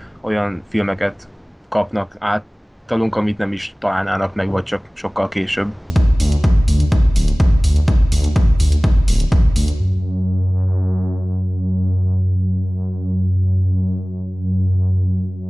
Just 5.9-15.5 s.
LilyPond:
<<
  \new Staff \with { instrumentName = "Detuned saw bass" } { \clef bass \time 4/4 \key d \lydian \tempo 4 = 125 r8 d,8 r8 d,8 r8 d,,8 r8 d,8 | r8 d,8 r8 d,8 r8 d,,8 r8 d,8 | fis,1~ | fis,1~ |
fis,1 | }
  \new DrumStaff \with { instrumentName = "Drums" } \drummode { \time 4/4 <hh bd>8 hho16 hh16 <hh bd>8 hho16 hh16 <hh bd>8 hho16 hh16 <hh bd>8 hho16 hh16 | <hh bd>8 hho16 hh16 <hh bd>8 hho16 hh16 <hh bd>8 hho16 hh16 <hh bd>8 hho16 hh16 | r4 r4 r4 r4 | r4 r4 r4 r4 |
r4 r4 r4 r4 | }
>>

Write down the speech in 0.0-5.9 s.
olyan filmeket kapnak általunk, amit nem is találnának meg, vagy csak sokkal később.